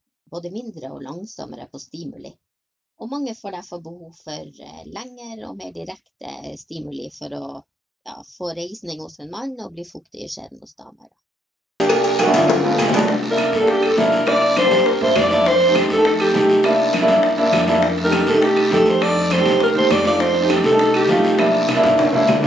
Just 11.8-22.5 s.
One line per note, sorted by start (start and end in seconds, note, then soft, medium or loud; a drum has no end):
11.80 12.28 C2 loud
11.80 11.92 G4 medium
11.89 12.15 A#3 medium
11.89 12.16 D4 medium
11.89 12.16 G4 medium
11.89 12.23 A#4 loud
11.89 cowbell loud
11.89 high conga soft
11.89 low agogo loud
11.89 long guiro medium
11.89 claves medium
12.04 cowbell medium
12.04 high conga soft
12.04 low agogo medium
12.19 12.38 F#4 medium
12.19 cowbell medium
12.19 high conga loud
12.19 high timbale loud
12.19 low agogo loud
12.19 short guiro medium
12.19 claves medium
12.26 12.49 A#3 medium
12.26 12.49 D4 medium
12.26 12.49 E4 medium
12.33 12.75 G1 medium
12.33 12.65 F4 medium
12.33 cowbell medium
12.33 high conga loud
12.33 high timbale loud
12.33 short guiro medium
12.48 cowbell loud
12.48 high bongo loud
12.48 high timbale medium
12.48 low agogo medium
12.48 long guiro medium
12.63 12.84 A3 medium
12.63 12.85 B3 medium
12.63 12.85 F4 medium
12.63 high conga soft
12.63 low timbale loud
12.63 low agogo medium
12.78 13.47 C2 loud
12.78 cowbell medium
12.78 high conga soft
12.78 low timbale loud
12.78 low agogo loud
12.78 short guiro medium
12.78 claves medium
12.89 13.08 A3 medium
12.89 low bongo loud
12.89 short guiro medium
12.94 13.08 B3 medium
12.94 13.09 D4 loud
12.94 cowbell medium
12.94 high conga medium
12.94 low timbale loud
12.99 low bongo loud
13.08 high bongo medium
13.08 high conga soft
13.08 long guiro medium
13.23 high conga soft
13.23 high timbale medium
13.30 13.51 A#3 medium
13.30 13.51 D4 medium
13.30 13.52 E4 medium
13.30 13.57 A#4 medium
13.38 high bongo medium
13.38 high conga medium
13.38 high timbale loud
13.38 short guiro medium
13.38 claves medium
13.52 13.94 G2 medium
13.52 13.71 A4 medium
13.52 high bongo soft
13.52 high conga soft
13.52 short guiro medium
13.59 13.86 A#3 medium
13.59 13.86 D4 medium
13.59 13.87 G4 medium
13.67 13.86 G4 medium
13.67 high bongo medium
13.67 high conga soft
13.67 high timbale medium
13.67 long guiro medium
13.82 13.98 A4 medium
13.82 high bongo soft
13.82 high conga soft
13.82 high timbale loud
13.82 claves medium
13.97 14.66 C2 medium
13.97 14.18 A#3 medium
13.97 14.18 D4 medium
13.97 14.18 E4 medium
13.97 14.29 A#4 medium
13.97 high bongo soft
13.97 low bongo medium
13.97 high conga medium
13.97 low timbale medium
13.97 short guiro medium
14.12 high bongo soft
14.12 high conga soft
14.12 short guiro medium
14.26 14.53 A#3 medium
14.26 14.53 D4 medium
14.26 14.54 E4 medium
14.26 14.57 D5 loud
14.26 high bongo medium
14.26 high conga soft
14.26 high timbale medium
14.26 long guiro medium
14.26 claves medium
14.42 high conga soft
14.42 high timbale medium
14.56 14.88 C5 medium
14.56 high bongo medium
14.56 high conga medium
14.56 high timbale loud
14.56 short guiro medium
14.56 claves medium
14.63 14.90 A#3 medium
14.63 14.90 D4 medium
14.63 14.91 G4 medium
14.71 14.99 G2 medium
14.71 high bongo soft
14.71 high conga loud
14.71 high timbale medium
14.71 short guiro medium
14.86 15.01 A#4 medium
14.86 high bongo medium
14.86 long guiro medium
15.01 15.15 G2 medium
15.01 15.22 A#3 medium
15.01 15.22 D4 medium
15.01 15.22 E4 medium
15.01 15.18 C5 loud
15.01 high bongo soft
15.01 high conga soft
15.01 high timbale medium
15.16 15.85 F2 medium
15.16 15.49 D5 loud
15.16 high bongo soft
15.16 low bongo medium
15.16 high conga soft
15.16 high timbale medium
15.16 low timbale medium
15.16 short guiro medium
15.16 claves medium
15.30 15.46 A#3 medium
15.30 15.46 D4 medium
15.30 15.46 E4 medium
15.30 high bongo soft
15.30 high conga medium
15.30 short guiro medium
15.46 15.76 C5 loud
15.46 high bongo medium
15.46 high conga soft
15.46 long guiro medium
15.61 high conga soft
15.61 high timbale medium
15.67 15.88 A3 medium
15.67 15.89 D#4 medium
15.67 15.89 G4 medium
15.75 high bongo medium
15.75 high conga medium
15.75 high timbale medium
15.75 short guiro medium
15.75 claves medium
15.90 16.31 F2 medium
15.90 16.05 A4 medium
15.90 high bongo soft
15.90 high conga soft
15.90 short guiro medium
15.96 16.23 A3 medium
15.96 16.23 D#4 medium
15.96 16.24 A4 medium
16.05 16.13 A4 medium
16.05 high bongo medium
16.05 high conga soft
16.05 high timbale medium
16.05 long guiro medium
16.19 16.76 G4 medium
16.19 high bongo soft
16.19 high conga soft
16.19 high timbale loud
16.19 claves medium
16.34 17.03 C2 medium
16.34 16.55 A3 medium
16.34 16.56 D#4 medium
16.34 16.56 G4 medium
16.34 high bongo soft
16.34 low bongo medium
16.34 high conga medium
16.34 short guiro medium
16.49 high bongo soft
16.49 short guiro medium
16.63 16.90 A#3 medium
16.63 16.90 D4 medium
16.63 16.91 E4 medium
16.63 high bongo medium
16.63 high conga soft
16.63 high timbale medium
16.63 long guiro medium
16.63 claves medium
16.79 high conga soft
16.79 high timbale medium
16.93 high bongo medium
16.93 high conga medium
16.93 high timbale medium
16.93 short guiro medium
16.93 claves medium
17.01 17.27 A#3 medium
17.01 17.27 D4 medium
17.01 17.28 E4 loud
17.08 17.50 G2 medium
17.08 high bongo soft
17.08 high conga loud
17.08 high timbale medium
17.08 short guiro medium
17.23 high bongo medium
17.23 long guiro medium
17.37 17.59 A#3 medium
17.37 17.59 D4 medium
17.37 17.59 E4 medium
17.37 high bongo soft
17.37 high conga soft
17.37 high timbale medium
17.52 18.21 F2 medium
17.52 high bongo soft
17.52 low bongo medium
17.52 high timbale medium
17.52 low timbale medium
17.52 short guiro medium
17.52 claves medium
17.67 17.82 A#3 medium
17.67 17.83 D4 medium
17.67 17.83 E4 loud
17.67 high bongo soft
17.67 high conga medium
17.67 short guiro medium
17.82 high bongo medium
17.82 high conga soft
17.82 long guiro medium
17.98 high conga soft
17.98 high timbale medium
18.04 18.25 A3 medium
18.04 18.25 D#4 medium
18.04 18.26 G4 medium
18.04 18.30 A#4 medium
18.12 high bongo medium
18.12 high conga medium
18.12 high timbale medium
18.12 short guiro medium
18.12 claves medium
18.26 18.68 C2 medium
18.26 18.43 A4 medium
18.26 high bongo soft
18.26 high conga soft
18.26 short guiro medium
18.34 18.60 A3 medium
18.34 18.61 D#4 medium
18.34 18.61 G4 medium
18.42 18.70 G4 medium
18.42 high bongo medium
18.42 high conga soft
18.42 high timbale medium
18.42 long guiro medium
18.57 high bongo soft
18.57 high conga soft
18.57 high timbale loud
18.57 claves medium
18.70 19.40 F2 loud
18.70 18.92 A3 medium
18.70 18.92 D#4 medium
18.70 18.93 G4 medium
18.70 18.91 A4 medium
18.70 high bongo soft
18.70 low bongo medium
18.70 high conga medium
18.70 short guiro medium
18.86 19.04 C5 medium
18.86 high bongo soft
18.86 short guiro medium
19.00 19.27 A3 medium
19.00 19.27 D#4 medium
19.00 19.27 A4 medium
19.00 19.34 D5 loud
19.00 high bongo medium
19.00 high conga soft
19.00 high timbale medium
19.00 long guiro medium
19.00 claves medium
19.16 high timbale medium
19.31 19.62 C5 medium
19.31 high bongo medium
19.31 high conga medium
19.31 high timbale medium
19.31 short guiro medium
19.31 claves medium
19.37 19.64 A3 medium
19.37 19.64 D#4 medium
19.37 19.65 G4 medium
19.45 19.74 C2 medium
19.45 high bongo soft
19.45 high conga loud
19.45 high timbale medium
19.45 short guiro medium
19.60 19.69 A#4 medium
19.60 high bongo medium
19.60 high conga soft
19.60 long guiro medium
19.75 19.89 D#2 medium
19.75 19.96 A3 medium
19.75 19.96 D#4 medium
19.75 19.97 G4 medium
19.75 19.94 C5 loud
19.75 high bongo soft
19.75 high conga soft
19.75 high timbale medium
19.90 20.59 F2 loud
19.90 20.06 D5 loud
19.90 high bongo soft
19.90 low bongo medium
19.90 high conga soft
19.90 high timbale medium
19.90 low timbale medium
19.90 short guiro medium
19.90 claves medium
20.04 20.31 A3 medium
20.04 20.31 D#4 medium
20.04 20.32 F4 medium
20.04 20.23 D5 medium
20.04 high bongo soft
20.04 short guiro medium
20.19 20.50 C5 loud
20.19 high bongo medium
20.19 high conga soft
20.19 long guiro medium
20.35 high conga soft
20.35 high timbale medium
20.42 20.63 A3 medium
20.42 20.63 D#4 medium
20.42 20.64 G4 medium
20.49 high bongo medium
20.49 high conga medium
20.49 high timbale loud
20.49 short guiro medium
20.49 claves medium
20.64 21.06 C2 medium
20.64 20.79 A4 medium
20.64 high bongo soft
20.64 high conga soft
20.64 short guiro medium
20.72 20.98 A3 medium
20.72 20.98 D#4 medium
20.72 20.99 A4 medium
20.79 20.94 A4 medium
20.79 high bongo medium
20.79 high conga soft
20.79 high timbale medium
20.79 long guiro medium
20.94 21.51 G4 medium
20.94 high bongo soft
20.94 high conga soft
20.94 high timbale loud
20.94 claves medium
21.08 21.78 C2 medium
21.08 21.30 A3 medium
21.08 21.30 D#4 medium
21.08 21.31 F4 medium
21.08 high bongo soft
21.08 low bongo medium
21.08 high conga medium
21.08 short guiro medium
21.24 high bongo soft
21.24 short guiro medium
21.38 21.65 A#3 medium
21.38 21.65 D4 medium
21.38 21.65 E4 medium
21.38 high bongo medium
21.38 high conga medium
21.38 high timbale medium
21.38 long guiro medium
21.38 claves medium
21.54 high timbale medium
21.68 high bongo medium
21.68 low conga medium
21.68 high timbale loud
21.68 short guiro medium
21.68 claves medium
21.75 22.02 A#3 medium
21.75 22.02 D4 medium
21.75 22.02 E4 loud
21.83 22.25 G2 medium
21.83 high bongo soft
21.83 low conga medium
21.83 high timbale medium
21.83 short guiro medium
21.98 high bongo medium
21.98 low conga medium
21.98 high timbale loud
21.98 long guiro medium
22.13 22.34 A#3 medium
22.13 22.35 D4 medium
22.13 22.35 E4 loud
22.13 high bongo soft
22.13 low conga loud
22.13 low timbale loud
22.28 22.46 D2 medium
22.28 high bongo soft
22.28 low bongo medium
22.28 low conga loud
22.28 low timbale loud
22.28 short guiro medium
22.28 claves medium
22.43 22.46 A#3 medium
22.43 22.46 D4 medium
22.43 low conga loud
22.43 short guiro medium